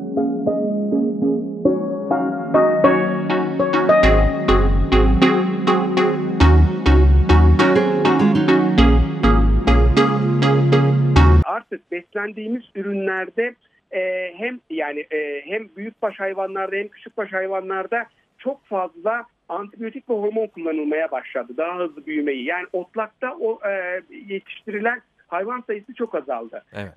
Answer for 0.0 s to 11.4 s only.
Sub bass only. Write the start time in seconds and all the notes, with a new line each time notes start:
4.03 G#1
4.48 F#1
4.92 G#1
6.41 D#2
6.86 C#2
7.30 D#2
8.78 A#1
9.24 G#1
9.67 A#1
11.16 D#2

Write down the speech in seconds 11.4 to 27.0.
artık beslendiğimiz ürünlerde e, hem yani e, hem büyükbaş hayvanlarda hem küçükbaş hayvanlarda çok fazla antibiyotik ve hormon kullanılmaya başladı. Daha hızlı büyümeyi. Yani otlakta o e, yetiştirilen hayvan sayısı çok azaldı. Evet.